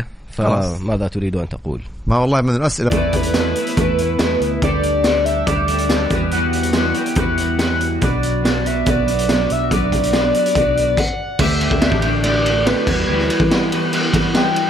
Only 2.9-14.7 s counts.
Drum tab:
CC |----------------|----------------|----------------|----------------|
RD |----------------|----------------|----------------|----------------|
HH |x-xxx-xxx-x-x-x-|x-x-x-x-x-xxx-x-|x-xxx-xxx-x-x-x-|x-x-x-x-x-xxx-x-|
SD |----o-------o---|----o-------o---|----o-------o---|----o-------o---|
BD |o-o-----o-------|o-------o-----o-|--------o-------|o-------o-------|

CC |------------x---|x-------------x-|----------------|
RD |----------------|--x-x-x-x-x-x---|--x-x-x-x-x-x-x-|
HH |x-xxx-xxx-x-----|----------------|----------------|
SD |----o-----------|----o-------o---|-o--o-------o---|
BD |o-o-----o---o---|o--o-o--------o-|---o------o-----|